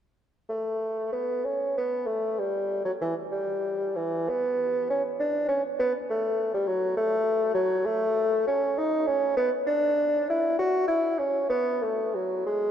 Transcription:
0.50 A3
1.13 B3
1.44 C#4
1.78 B3
2.07 A3
2.39 G3
2.85 F#3
3.01 E3
3.32 G3
3.96 E3
4.29 B3
4.90 C#4
5.20 D4
5.49 C#4
5.80 B3
6.10 A3
6.54 G3
6.68 F#3
6.97 A3
7.54 F#3
7.85 A3
8.47 C#4
8.78 D#4
9.07 C#4
9.37 B3
9.67 D4
10.30 E4
10.59 F#4
10.88 E4
11.19 C#4
11.50 B3
11.83 A3
12.15 F#3
12.46 G#3

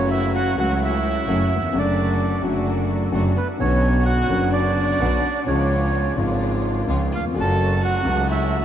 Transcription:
Already playing: F#1 F#2 C#3 F#3 A3 C#4 F#4
0.10 E4 E5
0.35 F#4 F#5
0.54 C#2 C#3 F#3 A3 C#4 F#4
0.59 F#4 F#5
0.80 E4 E5
1.27 F#1 F#2 C#3 F#3 A3 C#4 F#4
1.56 D#2
1.62 E2
1.68 F2 D3
1.73 F#1 F#2 F#3 A3 D4 F#4
1.78 D5
2.41 F#1 F#2 D3 F#3 A3 D4 F#4
3.12 F#1 F#2 D3 F#3 A3 D4 F#4
3.37 B3 B4
3.58 B1 B2 D3 F#3 B3 C#4 F#4 C#5
3.63 F#4
4.04 F#4 F#5
4.28 F#1 F#2 D3 F#3 B3 D4 F#4
4.33 F#4
4.51 D4 D5
4.98 B1 B2 D3 F#3 B3 D4 F#4
5.46 C#2 C#3 F3 G#3 C#4 F4 C#5
6.15 G#1 G#2 C#3 F3 G#3 C#4 F4
6.20 F4
6.87 C#2 C#3 F3 G#3 C#4 F4
7.12 F4 F5
7.17 D#2
7.25 E2
7.30 F2 C#3
7.34 F#1 F#2 F#3 A3 C#4 F#4 A4
7.41 A5
7.82 F#4 F#5
8.02 C#2 C#3 F#3 A3 C#4 F#4
8.28 E4 E5

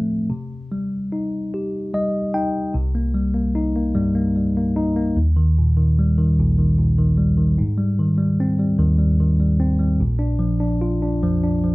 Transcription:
Already playing: A2 F3 A3 C4
0.30 C3
0.72 G3
1.12 D#4
1.54 G4
1.94 G3 D#5
2.34 D#4 G5
2.74 C2 C3
2.95 A#3
3.15 G3
3.34 A#3
3.55 D#4
3.76 A#3
3.95 G2 G3
4.15 A#3
4.36 G3
4.57 A#3
4.76 D#4
4.96 A#3
5.17 D#2
5.36 D#3
5.58 A#2
5.77 D#3
5.99 G3
6.18 D#3
6.39 A#1 A#2
6.59 D#3
6.78 A#2
6.98 D#3
7.17 G3
7.37 D#3
7.58 G#2
7.77 G3
7.99 D#3
8.18 G3
8.40 C4
8.59 G3
8.79 D#2 D#3
8.99 G3
9.20 D#3
9.40 G3
9.60 C4
9.79 G3
10.00 A#1 A#2
10.19 D4
10.39 F3
10.60 D4
10.81 F4
11.02 D4
11.22 F2 F3
11.44 D4
11.64 F3

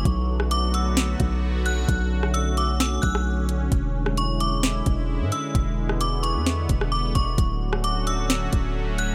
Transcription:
Already playing: F#3
0.05 B1 D3 A3 B3 F#4, kick, closed hi-hat
0.40 cross-stick
0.51 D6, closed hi-hat
0.74 E6, closed hi-hat
0.97 snare, closed hi-hat
1.20 B1, kick, closed hi-hat
1.66 F#6, closed hi-hat
1.89 B1 C#4, kick, closed hi-hat
2.23 cross-stick
2.34 E6, closed hi-hat
2.57 D6, closed hi-hat
2.80 E6, snare, closed hi-hat
3.02 B1 F#6, kick, closed hi-hat
3.15 cross-stick
3.49 closed hi-hat
3.72 E1 G#3 E4, kick, closed hi-hat
4.06 cross-stick
4.17 C#6, closed hi-hat
4.40 D6, closed hi-hat
4.63 snare, closed hi-hat
4.86 E1, kick, closed hi-hat
5.21 G#2
5.32 E6, closed hi-hat
5.55 E1 B3, kick, closed hi-hat
5.89 cross-stick
6.01 D6, closed hi-hat
6.23 C#6, closed hi-hat
6.35 E2
6.46 snare, closed hi-hat
6.69 E1, kick, closed hi-hat
6.81 cross-stick
6.92 D6
7.15 E1 C#6, kick, closed hi-hat
7.38 D1 F#3 A3 C#4 F#4, kick, closed hi-hat
7.73 cross-stick
7.84 D6, closed hi-hat
8.07 E6, closed hi-hat
8.30 snare, closed hi-hat
8.53 D1, kick, closed hi-hat
8.98 F#6, closed hi-hat

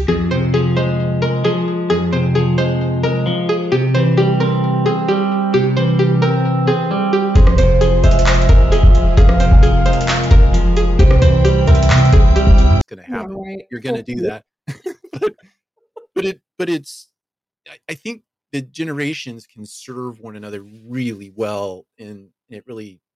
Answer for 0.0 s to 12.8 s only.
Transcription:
0.08 F2 G#4
0.31 C3 C5
0.54 F3 G#4
0.77 G#3 C5
1.22 G#3 A#4
1.44 F3 G#4
1.90 F2 G#4
2.12 C3 C5
2.35 F3 G#4
2.58 G#3 C5
3.03 G#3 A#4
3.26 F3
3.49 G#4
3.72 C3 G4
3.94 E3 C5
4.17 G3 G4
4.40 C4 A#4
4.86 C4 G#4
5.08 G3 G4
5.54 C3 G4
5.77 E3 C5
5.99 G4
6.22 C4 A#4
6.67 C4 G#4
6.91 G3
7.13 G4
7.35 F1 F2 F3 F4 G#4 C5, kick, closed hi-hat
7.47 cross-stick
7.58 F1 C3 C5, closed hi-hat
7.81 F3 G#4, closed hi-hat
8.04 F1 G#3 C5 E5, closed hi-hat
8.11 closed hi-hat
8.19 closed hi-hat
8.26 clap, closed hi-hat
8.34 closed hi-hat
8.42 closed hi-hat
8.49 F1 G#3 A#4, kick, closed hi-hat
8.72 F3 G#4, closed hi-hat
8.83 F1, kick
8.95 closed hi-hat
9.17 F1 F2 G#4 A#4 F5, kick, closed hi-hat
9.29 cross-stick
9.40 C3 C5, closed hi-hat
9.52 F1, kick
9.63 F3 G#4, closed hi-hat
9.86 G#3 C5, closed hi-hat
9.93 closed hi-hat
10.01 closed hi-hat
10.08 clap, closed hi-hat
10.16 closed hi-hat
10.24 closed hi-hat
10.31 F1 G#3 A#4, kick, closed hi-hat
10.53 F3, closed hi-hat
10.77 G#4, closed hi-hat
10.99 C2 C3 C4 E4 G4 C5 G5, kick, closed hi-hat
11.11 cross-stick
11.22 C2 E3 C5, closed hi-hat
11.44 G3 G4, closed hi-hat
11.67 C2 C4 A#4 E5, closed hi-hat
11.75 closed hi-hat
11.83 closed hi-hat
11.90 C3, clap, closed hi-hat
11.98 closed hi-hat
12.05 closed hi-hat
12.13 C2 C4 G#4, kick, closed hi-hat
12.36 G3 G4, closed hi-hat
12.47 C2, kick
12.58 closed hi-hat
12.70 G2

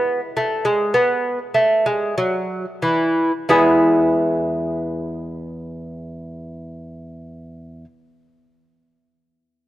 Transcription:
Already playing: B3 E4
0.37 A3
0.65 G#3
0.94 B3
1.54 A3
1.86 G#3
2.18 F#3
2.82 E3
3.49 E2 G#3 B3 E4 G#4

